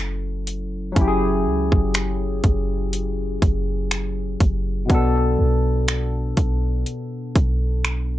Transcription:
0, 0, Header, 1, 4, 480
1, 0, Start_track
1, 0, Key_signature, 3, "minor"
1, 0, Tempo, 983607
1, 470, Time_signature, 4, 2, 24, 8
1, 3993, End_track
2, 0, Start_track
2, 0, Title_t, "Tine electric piano"
2, 0, Program_c, 0, 4
2, 0, Control_c, 0, 64, 127
2, 0, Note_on_c, 0, 54, 77
2, 0, Note_on_c, 0, 61, 68
2, 0, Note_on_c, 0, 64, 71
2, 0, Note_on_c, 0, 69, 80
2, 440, Note_off_c, 0, 54, 0
2, 447, Note_off_c, 0, 61, 0
2, 449, Note_on_c, 0, 54, 73
2, 455, Note_off_c, 0, 64, 0
2, 462, Note_off_c, 0, 69, 0
2, 464, Note_on_c, 0, 61, 69
2, 478, Note_on_c, 0, 64, 69
2, 494, Note_on_c, 0, 67, 70
2, 516, Note_off_c, 0, 67, 0
2, 525, Note_on_c, 0, 68, 84
2, 2360, Note_off_c, 0, 54, 0
2, 2368, Note_off_c, 0, 61, 0
2, 2369, Note_on_c, 0, 47, 75
2, 2375, Note_off_c, 0, 64, 0
2, 2384, Note_on_c, 0, 59, 69
2, 2397, Control_c, 0, 64, 0
2, 2398, Note_off_c, 0, 68, 0
2, 2398, Note_on_c, 0, 62, 68
2, 2413, Note_on_c, 0, 69, 85
2, 2487, Control_c, 0, 64, 127
2, 3993, Note_off_c, 0, 47, 0
2, 3993, Note_off_c, 0, 59, 0
2, 3993, Note_off_c, 0, 62, 0
2, 3993, Note_off_c, 0, 69, 0
2, 3993, End_track
3, 0, Start_track
3, 0, Title_t, "808-style bass"
3, 0, Program_c, 1, 38
3, 0, Note_on_c, 1, 30, 107
3, 451, Note_off_c, 1, 30, 0
3, 470, Note_on_c, 1, 30, 101
3, 710, Note_on_c, 1, 37, 94
3, 717, Note_off_c, 1, 30, 0
3, 833, Note_off_c, 1, 37, 0
3, 840, Note_on_c, 1, 30, 99
3, 1176, Note_off_c, 1, 30, 0
3, 1190, Note_on_c, 1, 30, 96
3, 1651, Note_off_c, 1, 30, 0
3, 1670, Note_on_c, 1, 30, 101
3, 2131, Note_off_c, 1, 30, 0
3, 2150, Note_on_c, 1, 30, 93
3, 2380, Note_off_c, 1, 30, 0
3, 2390, Note_on_c, 1, 35, 108
3, 2621, Note_off_c, 1, 35, 0
3, 2631, Note_on_c, 1, 35, 98
3, 3091, Note_off_c, 1, 35, 0
3, 3110, Note_on_c, 1, 35, 98
3, 3340, Note_off_c, 1, 35, 0
3, 3590, Note_on_c, 1, 35, 99
3, 3993, Note_off_c, 1, 35, 0
3, 3993, End_track
4, 0, Start_track
4, 0, Title_t, "Drums"
4, 230, Note_on_c, 9, 42, 68
4, 279, Note_off_c, 9, 42, 0
4, 470, Note_on_c, 9, 36, 114
4, 470, Note_on_c, 9, 42, 64
4, 519, Note_off_c, 9, 36, 0
4, 519, Note_off_c, 9, 42, 0
4, 839, Note_on_c, 9, 36, 93
4, 888, Note_off_c, 9, 36, 0
4, 948, Note_on_c, 9, 42, 76
4, 951, Note_on_c, 9, 26, 113
4, 997, Note_off_c, 9, 42, 0
4, 1000, Note_off_c, 9, 26, 0
4, 1189, Note_on_c, 9, 42, 60
4, 1190, Note_on_c, 9, 36, 78
4, 1238, Note_off_c, 9, 36, 0
4, 1238, Note_off_c, 9, 42, 0
4, 1430, Note_on_c, 9, 42, 74
4, 1479, Note_off_c, 9, 42, 0
4, 1669, Note_on_c, 9, 36, 88
4, 1670, Note_on_c, 9, 42, 59
4, 1718, Note_off_c, 9, 36, 0
4, 1719, Note_off_c, 9, 42, 0
4, 1909, Note_on_c, 9, 26, 104
4, 1909, Note_on_c, 9, 42, 71
4, 1958, Note_off_c, 9, 26, 0
4, 1958, Note_off_c, 9, 42, 0
4, 2149, Note_on_c, 9, 36, 95
4, 2149, Note_on_c, 9, 42, 73
4, 2198, Note_off_c, 9, 36, 0
4, 2198, Note_off_c, 9, 42, 0
4, 2389, Note_on_c, 9, 36, 113
4, 2389, Note_on_c, 9, 42, 61
4, 2438, Note_off_c, 9, 36, 0
4, 2438, Note_off_c, 9, 42, 0
4, 2869, Note_on_c, 9, 42, 70
4, 2871, Note_on_c, 9, 26, 116
4, 2918, Note_off_c, 9, 42, 0
4, 2920, Note_off_c, 9, 26, 0
4, 3109, Note_on_c, 9, 36, 80
4, 3109, Note_on_c, 9, 42, 61
4, 3158, Note_off_c, 9, 36, 0
4, 3158, Note_off_c, 9, 42, 0
4, 3349, Note_on_c, 9, 42, 74
4, 3398, Note_off_c, 9, 42, 0
4, 3589, Note_on_c, 9, 36, 97
4, 3589, Note_on_c, 9, 42, 60
4, 3638, Note_off_c, 9, 36, 0
4, 3638, Note_off_c, 9, 42, 0
4, 3828, Note_on_c, 9, 42, 68
4, 3829, Note_on_c, 9, 26, 103
4, 3877, Note_off_c, 9, 42, 0
4, 3878, Note_off_c, 9, 26, 0
4, 3993, End_track
0, 0, End_of_file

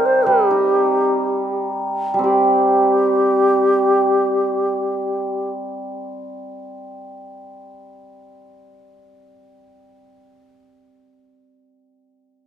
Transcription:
0, 0, Header, 1, 3, 480
1, 0, Start_track
1, 0, Tempo, 500000
1, 11964, End_track
2, 0, Start_track
2, 0, Title_t, "Xiao"
2, 0, Program_c, 0, 77
2, 55, Note_on_c, 0, 72, 72
2, 247, Note_on_c, 0, 67, 68
2, 261, Note_off_c, 0, 72, 0
2, 1620, Note_off_c, 0, 67, 0
2, 2147, Note_on_c, 0, 67, 66
2, 5284, Note_off_c, 0, 67, 0
2, 11964, End_track
3, 0, Start_track
3, 0, Title_t, "Hammered dulcimer"
3, 0, Program_c, 1, 15
3, 0, Note_on_c, 1, 48, 56
3, 0, Note_on_c, 1, 55, 42
3, 0, Note_on_c, 1, 60, 42
3, 0, Note_on_c, 1, 63, 38
3, 0, Note_on_c, 1, 67, 34
3, 241, Note_off_c, 1, 55, 0
3, 252, Note_on_c, 1, 55, 50
3, 475, Note_off_c, 1, 63, 0
3, 486, Note_on_c, 1, 63, 36
3, 690, Note_off_c, 1, 60, 0
3, 1135, Note_off_c, 1, 48, 0
3, 1146, Note_off_c, 1, 67, 0
3, 2042, Note_off_c, 1, 55, 0
3, 2053, Note_on_c, 1, 55, 42
3, 2100, Note_on_c, 1, 60, 43
3, 2146, Note_on_c, 1, 67, 40
3, 2429, Note_off_c, 1, 63, 0
3, 7268, Note_off_c, 1, 67, 0
3, 8628, Note_off_c, 1, 60, 0
3, 9816, Note_off_c, 1, 55, 0
3, 11964, End_track
0, 0, End_of_file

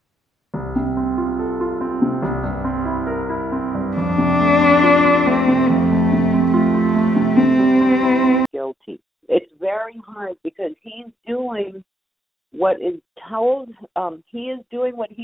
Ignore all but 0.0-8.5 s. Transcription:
0, 0, Header, 1, 3, 480
1, 0, Start_track
1, 0, Key_signature, -1, "major"
1, 0, Tempo, 868307
1, 295, Time_signature, 4, 2, 24, 8
1, 771, Tempo, 834492
1, 1731, Tempo, 875912
1, 3171, Tempo, 845070
1, 4741, End_track
2, 0, Start_track
2, 0, Title_t, "Cello"
2, 0, Program_c, 0, 42
2, 2228, Note_on_c, 0, 62, 57
2, 2938, Note_on_c, 0, 60, 42
2, 2946, Note_off_c, 0, 62, 0
2, 3171, Note_on_c, 0, 57, 50
2, 3179, Note_off_c, 0, 60, 0
2, 3640, Note_off_c, 0, 57, 0
2, 3644, Note_on_c, 0, 57, 51
2, 4123, Note_on_c, 0, 60, 54
2, 4131, Note_off_c, 0, 57, 0
2, 4741, Note_off_c, 0, 60, 0
2, 4741, End_track
3, 0, Start_track
3, 0, Title_t, "Grand piano"
3, 0, Program_c, 1, 0
3, 297, Note_on_c, 1, 36, 28
3, 404, Control_c, 1, 64, 127
3, 419, Note_on_c, 1, 48, 26
3, 535, Note_on_c, 1, 60, 28
3, 609, Note_off_c, 1, 48, 0
3, 651, Note_on_c, 1, 65, 26
3, 724, Note_off_c, 1, 60, 0
3, 770, Note_on_c, 1, 69, 29
3, 842, Note_off_c, 1, 65, 0
3, 893, Note_on_c, 1, 65, 33
3, 962, Note_off_c, 1, 69, 0
3, 1009, Note_on_c, 1, 60, 32
3, 1082, Note_off_c, 1, 65, 0
3, 1129, Note_on_c, 1, 48, 33
3, 1199, Note_off_c, 1, 60, 0
3, 1225, Note_off_c, 1, 36, 0
3, 1247, Note_off_c, 1, 48, 0
3, 1248, Note_on_c, 1, 36, 45
3, 1255, Control_c, 1, 64, 0
3, 1353, Control_c, 1, 64, 127
3, 1371, Note_on_c, 1, 43, 33
3, 1490, Note_on_c, 1, 60, 37
3, 1561, Note_off_c, 1, 43, 0
3, 1609, Note_on_c, 1, 64, 35
3, 1684, Note_off_c, 1, 60, 0
3, 1733, Note_on_c, 1, 70, 38
3, 1805, Note_off_c, 1, 64, 0
3, 1857, Note_on_c, 1, 64, 36
3, 1929, Note_off_c, 1, 70, 0
3, 1982, Note_on_c, 1, 60, 30
3, 2056, Note_off_c, 1, 64, 0
3, 2106, Note_on_c, 1, 43, 27
3, 2179, Note_off_c, 1, 60, 0
3, 2204, Note_off_c, 1, 36, 0
3, 2226, Note_off_c, 1, 43, 0
3, 2226, Note_on_c, 1, 41, 29
3, 2236, Control_c, 1, 64, 0
3, 2322, Control_c, 1, 64, 127
3, 2344, Note_on_c, 1, 48, 25
3, 2464, Note_on_c, 1, 57, 30
3, 2533, Note_off_c, 1, 48, 0
3, 2580, Note_on_c, 1, 60, 28
3, 2652, Note_off_c, 1, 57, 0
3, 2698, Note_on_c, 1, 65, 30
3, 2769, Note_off_c, 1, 60, 0
3, 2818, Note_on_c, 1, 60, 31
3, 2887, Note_off_c, 1, 65, 0
3, 2937, Note_on_c, 1, 57, 29
3, 3007, Note_off_c, 1, 60, 0
3, 3055, Note_on_c, 1, 48, 31
3, 3126, Note_off_c, 1, 57, 0
3, 3150, Note_off_c, 1, 41, 0
3, 3175, Note_on_c, 1, 41, 34
3, 3246, Note_off_c, 1, 48, 0
3, 3301, Note_on_c, 1, 57, 28
3, 3417, Note_on_c, 1, 48, 30
3, 3488, Note_off_c, 1, 57, 0
3, 3537, Note_on_c, 1, 60, 29
3, 3605, Note_off_c, 1, 48, 0
3, 3652, Note_on_c, 1, 65, 37
3, 3724, Note_off_c, 1, 60, 0
3, 3768, Note_on_c, 1, 60, 34
3, 3840, Note_off_c, 1, 65, 0
3, 3884, Note_on_c, 1, 57, 31
3, 3958, Note_off_c, 1, 60, 0
3, 4005, Note_on_c, 1, 48, 32
3, 4077, Note_off_c, 1, 57, 0
3, 4106, Note_off_c, 1, 41, 0
3, 4117, Note_off_c, 1, 48, 0
3, 4126, Note_on_c, 1, 48, 32
3, 4136, Control_c, 1, 64, 0
3, 4217, Control_c, 1, 64, 127
3, 4250, Note_on_c, 1, 55, 31
3, 4374, Note_on_c, 1, 60, 32
3, 4444, Note_off_c, 1, 55, 0
3, 4498, Note_on_c, 1, 64, 34
3, 4566, Note_off_c, 1, 60, 0
3, 4614, Note_on_c, 1, 60, 30
3, 4687, Note_off_c, 1, 64, 0
3, 4741, Note_off_c, 1, 48, 0
3, 4741, Note_off_c, 1, 60, 0
3, 4741, End_track
0, 0, End_of_file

